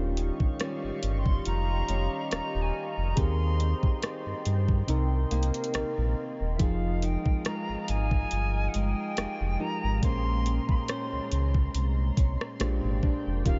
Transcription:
Already playing: sub bass D#1, synth keys D#3 C#4 F4 G4, nylon-string guitar D#3, analog synth pad G4 D#5 F5 C#6
0.17 nylon-string guitar C#4, closed hi-hat
0.40 sub bass G1, kick
0.60 nylon-string guitar G3 C#4 F4, cross-stick, closed hi-hat
0.84 sub bass G1
1.03 sub bass G1, closed hi-hat
1.12 flute C#6
1.18 flute C6
1.26 kick
1.45 sub bass F1, nylon-string guitar F4, flute A#5, closed hi-hat
1.88 sub bass F1, nylon-string guitar G3 C#4 F4, closed hi-hat
2.31 sub bass D#1, flute A#5, cross-stick, closed hi-hat
2.55 sub bass D#1
2.62 flute G#5
2.89 flute A#5
2.97 sub bass F1
3.16 sub bass D#2, nylon-string guitar D#3, synth keys C4 G4 G#4, analog synth pad C5 G5 C6, flute C6, kick, closed hi-hat
3.60 nylon-string guitar C4, closed hi-hat
3.83 sub bass G2, kick
4.02 nylon-string guitar C4 G4, cross-stick, closed hi-hat
4.26 sub bass G2
4.45 sub bass G2, closed hi-hat
4.68 kick
4.87 sub bass C2, synth keys C3 C4 D#4 A#4, nylon-string guitar C3, analog synth pad A#4, closed hi-hat
5.31 sub bass C2, nylon-string guitar A#3 D#4 G4, closed hi-hat
5.43 closed hi-hat
5.54 closed hi-hat
5.64 closed hi-hat
5.74 sub bass A#1, cross-stick, closed hi-hat
5.98 sub bass A#1
6.41 sub bass D#1
6.54 flute E5
6.58 sub bass F1, synth keys F3 D#4 F4 G#4, nylon-string guitar F3, analog synth pad G#3 D#5 F5 D#6, flute F5, kick, closed hi-hat
7.02 nylon-string guitar D#4, flute G5, closed hi-hat
7.26 sub bass G#1, kick
7.45 nylon-string guitar G#3 D#4, flute A#5, cross-stick, closed hi-hat
7.69 sub bass G#1
7.88 sub bass G#1, flute G#5, closed hi-hat
8.11 kick
8.31 sub bass G1, closed hi-hat
8.68 flute F#5
8.74 sub bass G1, nylon-string guitar G#3, flute G5, closed hi-hat
9.17 sub bass F1, nylon-string guitar G#3 D#4 G4, cross-stick, closed hi-hat
9.41 sub bass F1
9.59 synth keys F3 D#4 G4 A#4, nylon-string guitar D#4, flute A#5
9.84 sub bass G#1
10.01 sub bass A#1, synth keys A#2 G#3 C#4 C5, nylon-string guitar A#3, analog synth pad C#4 A#5 C6, flute C6, kick, closed hi-hat
10.46 nylon-string guitar G#4, closed hi-hat
10.69 sub bass C#2, flute C6, kick
10.88 nylon-string guitar C#4 G#4 C5, cross-stick, closed hi-hat
11.13 sub bass C#2
11.32 sub bass C#2, closed hi-hat
11.54 kick
11.74 sub bass C2, closed hi-hat
12.17 sub bass C2, nylon-string guitar C#4, kick, closed hi-hat
12.41 cross-stick
12.60 sub bass A#1, synth keys A#2 G#3 D4 G4 C5, nylon-string guitar A#2, analog synth pad D5 G5, cross-stick, closed hi-hat
12.84 sub bass G#1
13.03 nylon-string guitar D4, kick
13.27 sub bass F1
13.44 sub bass D#1, synth keys D#3 C#4 F4 G4, nylon-string guitar D#3, analog synth pad G4 D#5 F5 C#6, flute F5, kick, closed hi-hat

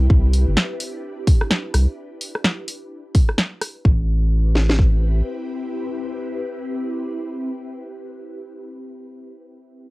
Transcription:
Already playing: ambient pad D4 E4 G4 B4
0.10 sub bass C2, kick
0.33 open hi-hat
0.47 sub bass G1
0.57 snare
0.80 open hi-hat
1.27 kick, open hi-hat
1.41 cross-stick
1.51 snare
1.74 sub bass C2, cross-stick, open hi-hat
2.21 open hi-hat
2.35 cross-stick
2.44 snare
2.68 open hi-hat
3.15 kick, open hi-hat
3.29 cross-stick
3.38 snare
3.61 cross-stick, open hi-hat
3.85 sub bass A1, ambient pad C4 E4 G4 B4, kick
4.55 snare
4.70 snare
4.79 kick

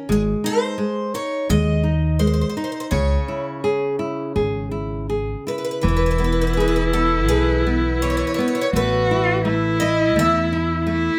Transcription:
0.09 upright bass G#1, nylon-string guitar G#3, twelve-string acoustic guitar G#4
0.44 nylon-string guitar D#4, twelve-string acoustic guitar C5
0.78 nylon-string guitar G#3
1.14 nylon-string guitar D#4, twelve-string acoustic guitar C#5
1.49 upright bass D#2, nylon-string guitar G#3, twelve-string acoustic guitar D#5
1.83 nylon-string guitar D#4
2.19 nylon-string guitar G#3, twelve-string acoustic guitar C5
2.27 twelve-string acoustic guitar C5
2.34 twelve-string acoustic guitar C5
2.41 twelve-string acoustic guitar C5
2.49 twelve-string acoustic guitar C5
2.57 nylon-string guitar D#4, twelve-string acoustic guitar C5
2.64 twelve-string acoustic guitar C5
2.72 twelve-string acoustic guitar C5
2.80 twelve-string acoustic guitar C5
2.91 upright bass C#2, nylon-string guitar C#3, twelve-string acoustic guitar C#5
3.28 nylon-string guitar E4
3.64 nylon-string guitar G#4
3.99 nylon-string guitar E4
4.36 upright bass G#1, nylon-string guitar G#4
4.71 nylon-string guitar E4
5.09 nylon-string guitar G#4
5.47 nylon-string guitar E4, twelve-string acoustic guitar B4
5.58 twelve-string acoustic guitar B4
5.64 twelve-string acoustic guitar B4
5.71 twelve-string acoustic guitar B4
5.82 upright bass E1, nylon-string guitar E3, cello E4, twelve-string acoustic guitar B4
5.88 twelve-string acoustic guitar B4
5.97 twelve-string acoustic guitar B4
6.06 twelve-string acoustic guitar B4
6.11 twelve-string acoustic guitar B4
6.18 nylon-string guitar B3, twelve-string acoustic guitar B4
6.24 twelve-string acoustic guitar B4
6.32 twelve-string acoustic guitar B4
6.41 twelve-string acoustic guitar B4
6.47 twelve-string acoustic guitar B4
6.53 nylon-string guitar G#4, twelve-string acoustic guitar B4
6.60 twelve-string acoustic guitar B4
6.68 twelve-string acoustic guitar B4
6.76 twelve-string acoustic guitar B4
6.93 nylon-string guitar B3, twelve-string acoustic guitar A4
7.29 upright bass B1, nylon-string guitar G#4, twelve-string acoustic guitar B4
7.67 nylon-string guitar B3
8.02 nylon-string guitar E3, twelve-string acoustic guitar C#5
8.10 twelve-string acoustic guitar C#5
8.17 twelve-string acoustic guitar C#5
8.27 twelve-string acoustic guitar C#5
8.34 twelve-string acoustic guitar C#5
8.38 nylon-string guitar B3, twelve-string acoustic guitar C#5
8.48 twelve-string acoustic guitar C#5
8.55 twelve-string acoustic guitar C#5
8.61 twelve-string acoustic guitar C#5
8.73 upright bass A1, nylon-string guitar A3, cello F#4, twelve-string acoustic guitar B4
9.11 nylon-string guitar E4
9.45 nylon-string guitar A3, cello E4
9.80 nylon-string guitar E4, twelve-string acoustic guitar D#5
10.16 upright bass E2, nylon-string guitar A3, twelve-string acoustic guitar E5
10.53 nylon-string guitar E4
10.86 nylon-string guitar A3, cello E4

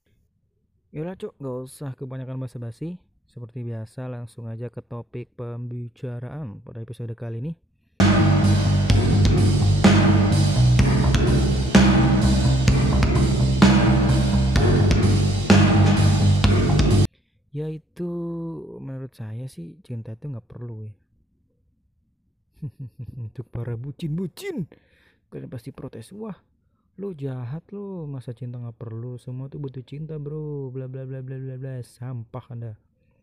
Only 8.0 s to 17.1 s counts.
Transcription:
Already playing: picked electric bass G1
8.19 picked electric bass G1
8.43 picked electric bass G1, open hi-hat
8.65 picked electric bass G1
8.90 picked electric bass G1, kick, open hi-hat
9.13 picked electric bass G1
9.25 kick
9.36 picked electric bass G1, open hi-hat
9.61 picked electric bass G1
9.84 picked electric bass G1, snare, open hi-hat
10.08 picked electric bass G1
10.31 picked electric bass G1, open hi-hat
10.56 picked electric bass B1
10.79 picked electric bass C2, kick, open hi-hat
11.04 picked electric bass C2
11.15 kick
11.27 picked electric bass C2, open hi-hat
11.75 picked electric bass C2, snare, open hi-hat
11.98 picked electric bass C2
12.22 picked electric bass C2, open hi-hat
12.45 picked electric bass C2
12.68 picked electric bass C2, kick, open hi-hat
12.92 picked electric bass C2
13.03 kick
13.15 picked electric bass C2, open hi-hat
13.40 picked electric bass C2
13.62 picked electric bass C2, snare, open hi-hat
13.87 picked electric bass C2
14.09 picked electric bass C2, open hi-hat
14.33 picked electric bass C2
14.56 picked electric bass G1, kick, open hi-hat
14.80 picked electric bass G1
14.91 kick
15.03 picked electric bass G1, open hi-hat
15.50 picked electric bass G1, snare, open hi-hat
15.74 picked electric bass G1
15.85 snare
15.97 picked electric bass G1, open hi-hat
16.21 picked electric bass G1
16.44 picked electric bass G1, kick, open hi-hat
16.69 picked electric bass G1
16.79 kick
16.90 picked electric bass G1, open hi-hat

